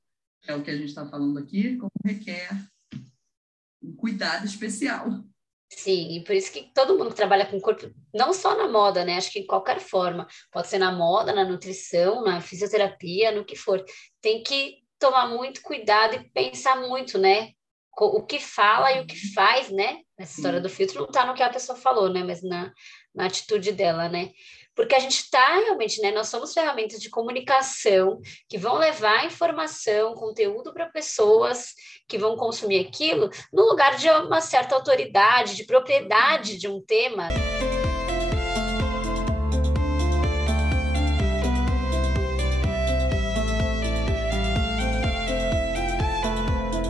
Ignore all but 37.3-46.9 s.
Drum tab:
HH |x-xxx-xxx-xxx-xx|x-xxx-xxx-xxx-xx|x-xxx-xxx-xxx-xx|x-xxx-xxx-xxx-xx|
BD |o---o---o---o---|o---o---o---o---|o---o---o---o---|o---o---o---o---|

HH |x-xxx-xxx-xxx-xx|
BD |o---o---o---o---|